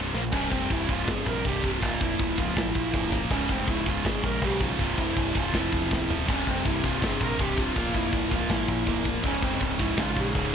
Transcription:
Already playing: picked electric bass C1, distorted electric guitar C2 G2 C3
0.14 picked electric bass A#1, distorted electric guitar A#2 F3 A#3, snare
0.23 distorted electric guitar A#2 F3
0.32 picked electric bass C1, distorted electric guitar C2 G2 C3, lead electric guitar C#4, kick, crash
0.51 picked electric bass F1, lead electric guitar C4, kick, crash
0.70 picked electric bass C1, lead electric guitar E4, kick, crash
0.87 picked electric bass C1, distorted electric guitar C2 G2 C3, lead electric guitar F4, kick, crash
1.07 picked electric bass G1, lead electric guitar G#4, kick, snare, crash
1.26 picked electric bass A#1, lead electric guitar A#4, kick, crash
1.43 picked electric bass C1, distorted electric guitar C2 G2, lead electric guitar G4, kick, crash
1.48 distorted electric guitar C3
1.62 distorted electric guitar C2 G2 C3, lead electric guitar F4, kick, crash
1.80 picked electric bass C#1, distorted electric guitar A#2 F3 A#3, kick, crash
2.01 picked electric bass F1, lead electric guitar E4, kick, crash
2.19 picked electric bass C#1, kick, crash
2.36 picked electric bass C#1, distorted electric guitar A#2 F3 A#3, lead electric guitar F4, kick, crash
2.56 picked electric bass G#1, lead electric guitar E4, kick, snare, crash
2.75 picked electric bass A#1, kick, crash
2.91 picked electric bass C#1, distorted electric guitar A#2 F3 A#3, kick, crash
3.10 distorted electric guitar A#2 F3 A#3, kick, crash
3.29 picked electric bass C#1, distorted electric guitar C#2 G#2 C#3, lead electric guitar C#4, kick, crash
3.49 picked electric bass F1, lead electric guitar C4, kick, crash
3.67 picked electric bass C#1, lead electric guitar E4, kick, crash
3.85 picked electric bass C#1, distorted electric guitar G#2 C#3, lead electric guitar F4, kick, crash
3.89 distorted electric guitar C#2
4.05 picked electric bass G#1, lead electric guitar G#4, kick, snare, crash
4.23 picked electric bass A#1, lead electric guitar A#4, kick, crash
4.41 picked electric bass B1, distorted electric guitar C#2 G#2 C#3, lead electric guitar G4, kick, crash
4.59 distorted electric guitar C#2 G#2 C#3, lead electric guitar F4, kick, crash
4.77 picked electric bass C1, distorted electric guitar C2 G2 C3, kick, crash
4.98 picked electric bass F1, lead electric guitar E4, kick, crash
5.16 picked electric bass C1, kick, crash
5.34 picked electric bass C1, distorted electric guitar C2 G2 C3, kick, crash
5.38 lead electric guitar F4
5.52 picked electric bass F1, distorted electric guitar F2 C3 F3, lead electric guitar E4, kick, snare, crash
5.72 picked electric bass E1, kick, crash
5.91 picked electric bass C#1, kick, snare
6.08 distorted electric guitar F2 C3 F3, floor tom
6.26 picked electric bass C1, distorted electric guitar C2 G2 C3, lead electric guitar C#4, kick, splash, crash
6.47 picked electric bass F1, lead electric guitar C4, kick, crash
6.65 picked electric bass C1, lead electric guitar E4, kick, crash
6.82 picked electric bass C1, distorted electric guitar C2 G2 C3, lead electric guitar F4, kick, crash
7.00 picked electric bass G1, overdriven electric guitar C2 G2 C3, kick, snare, crash
7.05 lead electric guitar G#4
7.21 picked electric bass A#1, lead electric guitar A#4, kick, crash
7.37 picked electric bass C1, distorted electric guitar C2 G2 C3, lead electric guitar G4, kick, crash
7.55 distorted electric guitar C2 G2 C3, kick, crash
7.60 lead electric guitar F4
7.74 picked electric bass C#1, distorted electric guitar A#2 F3 A#3, kick, crash
7.94 picked electric bass F1, lead electric guitar E4, kick, crash
8.12 picked electric bass C#1, kick, crash
8.30 picked electric bass C#1, distorted electric guitar A#2 F3 A#3, lead electric guitar F4, kick, crash
8.49 picked electric bass G#1, overdriven electric guitar A#2 F3 A#3, lead electric guitar E4, kick, snare, crash
8.68 picked electric bass A#1, kick, crash
8.86 picked electric bass C#1, distorted electric guitar A#2 F3 A#3, kick, crash
9.04 distorted electric guitar A#2 F3 A#3, kick, crash
9.22 picked electric bass C#1, distorted electric guitar C#2 G#2 C#3, kick, crash
9.27 lead electric guitar C#4
9.42 picked electric bass F1, lead electric guitar C4, kick, crash
9.60 picked electric bass C#1, kick, crash
9.78 picked electric bass C#1, distorted electric guitar C#2 G#2 C#3, lead electric guitar E4, kick, crash
9.97 picked electric bass G#1, overdriven electric guitar C#2 G#2 C#3, lead electric guitar F4, kick, snare, crash
10.16 picked electric bass A#1, lead electric guitar G#4, kick, crash
10.33 picked electric bass C#1, distorted electric guitar C#2 G#2 C#3, kick, crash

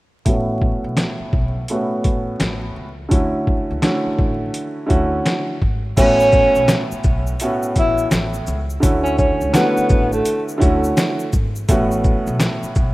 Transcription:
0.25 upright bass A1, upright piano A2 A3 B3 C#4 F#4, kick, closed hi-hat
0.62 kick
0.84 upright bass B1
0.97 snare, closed hi-hat
1.20 muted upright bass stroke
1.33 upright bass B1, kick
1.68 upright piano A2 A3 B3 C#4 F#4, closed hi-hat
2.04 upright bass A1, kick, closed hi-hat
2.40 upright bass A1, snare, closed hi-hat
2.76 upright bass C#2
3.09 upright bass D2, upright piano D3 A3 C#4 E4 F#4, kick, closed hi-hat
3.47 kick
3.70 upright bass C#2
3.82 upright piano D3 A3 C#4 E4 F#4, snare, closed hi-hat
4.06 muted upright bass stroke
4.19 upright bass A1, kick
4.54 closed hi-hat
4.86 upright piano D3 A3 C#4 E4 F#4, kick, closed hi-hat
4.91 upright bass D2
5.25 snare, closed hi-hat
5.62 upright bass G#1, kick
5.97 upright bass A1, upright piano A2 A3 B3 C#4 F#4, tenor saxophone C#4, kick, closed hi-hat, crash, shaker
6.20 shaker
6.32 kick, shaker
6.55 upright bass B1, shaker
6.68 snare, closed hi-hat, shaker
6.92 muted upright bass stroke, shaker
7.03 upright bass B1, kick, shaker
7.27 shaker
7.40 upright piano A2 A3 B3 C#4 F#4, closed hi-hat, shaker
7.63 shaker
7.76 upright bass A1, tenor saxophone E4, kick, closed hi-hat, shaker
7.98 shaker
8.11 upright bass A1, snare, closed hi-hat, shaker
8.34 shaker
8.47 upright bass C#2, shaker
8.70 shaker
8.80 upright bass D2, upright piano D3 A3 C#4 E4 F#4, kick, closed hi-hat, shaker
9.03 tenor saxophone C#4, shaker
9.18 tenor saxophone C#4, kick, shaker
9.41 upright bass C#2, shaker
9.53 upright piano D3 A3 C#4 E4 F#4, tenor saxophone B3, snare, closed hi-hat, shaker
9.77 muted upright bass stroke, shaker
9.89 upright bass A1, kick, shaker
10.13 tenor saxophone A3, shaker
10.25 closed hi-hat, shaker
10.49 shaker
10.58 upright piano D3 A3 C#4 E4 F#4, kick, closed hi-hat, shaker
10.62 upright bass D2
10.84 shaker
10.97 snare, closed hi-hat, shaker
11.19 shaker
11.33 upright bass G#1, kick, shaker
11.56 shaker
11.68 upright bass A1, upright piano A2 A3 B3 C#4 F#4, kick, closed hi-hat, shaker
11.91 shaker
12.04 kick, shaker
12.27 upright bass B1, shaker
12.40 snare, closed hi-hat, shaker
12.63 muted upright bass stroke, shaker
12.75 upright bass B1, kick, shaker

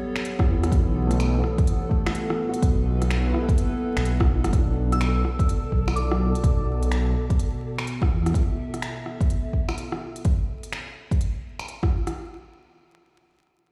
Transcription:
Already playing: felt piano G3, ambient pad B3 A4 C#5
0.16 finger snap
0.25 closed hi-hat
0.39 kick, cross-stick
0.48 detuned saw bass E2, felt piano E3
0.63 cross-stick, closed hi-hat
0.72 detuned saw bass B1, kick, closed hi-hat
1.07 felt piano A3, cross-stick, closed hi-hat
1.20 finger snap, closed hi-hat
1.39 felt piano B3
1.44 cross-stick
1.58 kick, closed hi-hat
1.67 ambient pad B4, closed hi-hat
1.89 felt piano A3, kick
2.06 finger snap, cross-stick
2.15 closed hi-hat
2.30 cross-stick
2.49 felt piano F#4
2.54 closed hi-hat
2.62 detuned saw bass B1, kick, closed hi-hat
3.02 cross-stick, closed hi-hat
3.11 finger snap, closed hi-hat
3.33 felt piano E4, cross-stick
3.38 felt piano G4
3.42 felt piano A4
3.49 kick, closed hi-hat
3.58 closed hi-hat
3.97 detuned saw bass B1, finger snap, closed hi-hat
4.05 closed hi-hat
4.20 kick, cross-stick
4.44 detuned saw bass F#1, cross-stick, closed hi-hat
4.53 detuned saw bass B1, ambient pad B2, synth texture A4, kick, closed hi-hat
4.58 felt piano D4
4.92 synth bell E6, cross-stick, closed hi-hat
5.00 ambient pad D5, finger snap, closed hi-hat
5.25 cross-stick
5.39 kick, closed hi-hat
5.49 closed hi-hat
5.72 detuned saw bass B1, kick
5.88 finger snap, cross-stick
5.96 synth bell D6, closed hi-hat
6.11 felt piano F#4, cross-stick
6.35 closed hi-hat
6.44 detuned saw bass B1, kick, closed hi-hat
6.83 closed hi-hat
6.92 finger snap, closed hi-hat
7.30 kick, closed hi-hat
7.39 closed hi-hat
7.78 finger snap
7.84 ambient pad E5, closed hi-hat
8.02 kick, cross-stick
8.11 detuned saw bass E2
8.26 cross-stick, closed hi-hat
8.34 kick, closed hi-hat
8.74 cross-stick, closed hi-hat
8.82 finger snap, closed hi-hat
9.06 cross-stick
9.21 kick, closed hi-hat
9.30 closed hi-hat
9.53 kick
9.69 finger snap, cross-stick
9.78 closed hi-hat
9.92 cross-stick
10.16 closed hi-hat
10.25 kick, closed hi-hat
10.63 closed hi-hat
10.73 finger snap, closed hi-hat
11.11 kick, closed hi-hat
11.21 closed hi-hat
11.59 finger snap, closed hi-hat
11.68 closed hi-hat
11.83 kick, cross-stick
12.07 cross-stick, closed hi-hat

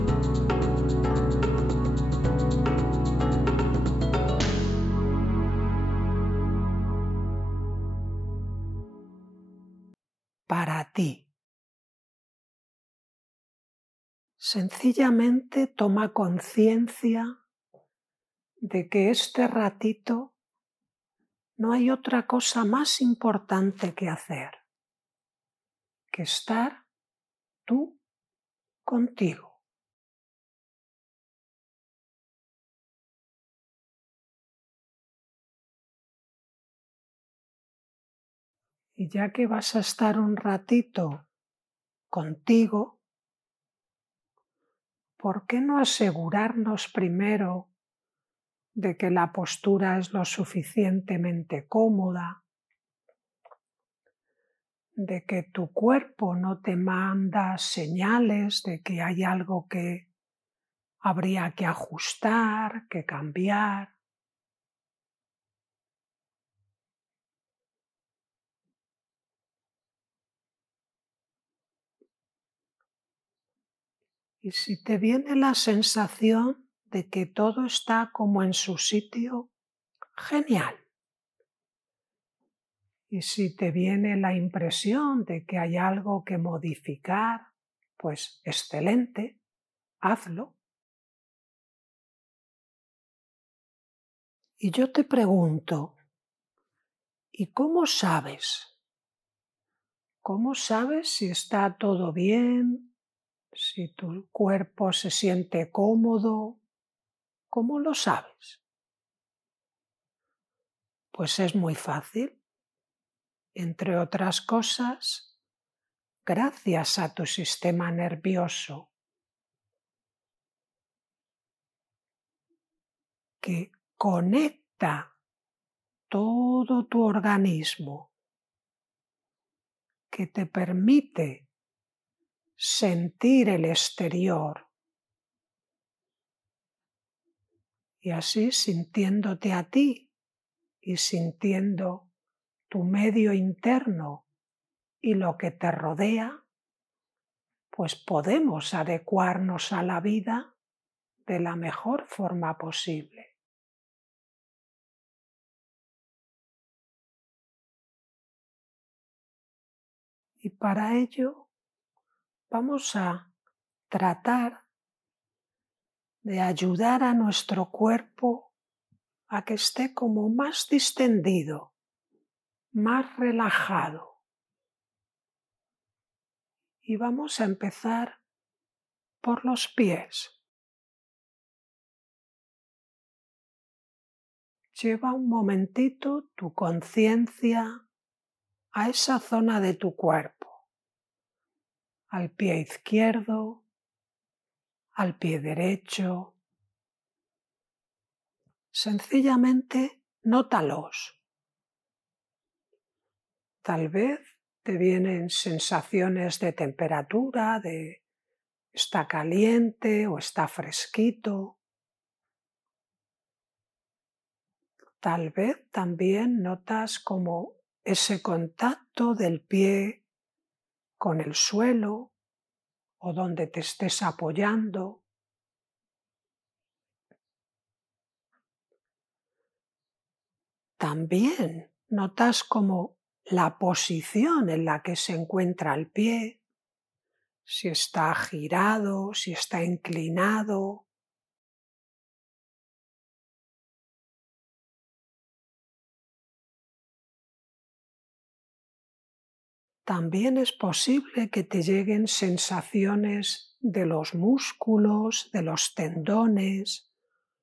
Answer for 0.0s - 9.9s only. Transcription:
Already playing: analog synth pad A3 B3, tine electric piano B4
0.08 fingered electric bass B1, analog synth pad D3 C#4 F#4, tine electric piano D3 B3 C#4 A4, low conga, shaker
0.23 shaker
0.35 shaker
0.50 tine electric piano D3 B3 C#4 F#4, cross-stick, shaker
0.62 high bongo, low conga, shaker
0.77 shaker
0.89 shaker
1.03 tine electric piano C#3 B3 C#4 A4, shaker
1.10 tine electric piano D3
1.16 low conga, shaker
1.31 shaker
1.43 cross-stick, high bongo, shaker
1.58 low bongo, shaker
1.70 high bongo, shaker
1.85 low bongo, shaker
1.97 shaker
2.12 high bongo, shaker
2.24 fingered electric bass B1, tine electric piano D3 B3 C#4 B4, low conga, shaker
2.39 shaker
2.51 shaker
2.66 tine electric piano D3 B3 C#4 E4, cross-stick, shaker
2.78 high bongo, low conga, shaker
2.93 shaker
3.05 shaker
3.20 tine electric piano D3 B3 C#4 A4, shaker
3.32 low conga, shaker
3.47 cross-stick, shaker
3.59 cross-stick, high bongo, shaker
3.74 low bongo, shaker
3.86 high bongo, shaker
4.01 tine electric piano B4 E5, low bongo, shaker
4.13 tine electric piano C#5 F#5, cross-stick, shaker
4.28 tine electric piano A4 D5, high bongo, shaker
4.38 fingered electric bass F#1, tine electric piano F#3 A3 E4, analog synth pad F#3 A3 C#4 E4 G#4, snare, open hi-hat, low conga
4.43 tine electric piano G#4

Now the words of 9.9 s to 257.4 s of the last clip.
para ti. Sencillamente toma conciencia de que este ratito no hay otra cosa más importante que hacer estar tú contigo. Y ya que vas a estar un ratito contigo, ¿por qué no asegurarnos primero de que la postura es lo suficientemente cómoda, de que tu cuerpo no te manda señales de que hay algo que habría que ajustar, que cambiar. Y si te viene la sensación de que todo está como en su sitio, genial. Y si te viene la impresión de que hay algo que modificar, pues excelente, hazlo. Y yo te pregunto, ¿y cómo sabes? ¿Cómo sabes si está todo bien? Si tu cuerpo se siente cómodo? ¿Cómo lo sabes? Pues es muy fácil entre otras cosas, gracias a tu sistema nervioso, que conecta todo tu organismo, que te permite sentir el exterior y así sintiéndote a ti y sintiendo tu medio interno y lo que te rodea, pues podemos adecuarnos a la vida de la mejor forma posible. Y para ello vamos a tratar de ayudar a nuestro cuerpo a que esté como más distendido, más relajado. Y vamos a empezar por los pies. Lleva un momentito tu conciencia a esa zona de tu cuerpo, al pie izquierdo, al pie derecho. Sencillamente nótalos. Tal vez te vienen sensaciones de temperatura, de está caliente o está fresquito. Tal vez también notas como ese contacto del pie con el suelo o donde te estés apoyando. También notas como la posición en la que se encuentra el pie, si está girado, si está inclinado. También es posible que te lleguen sensaciones de los músculos, de los tendones,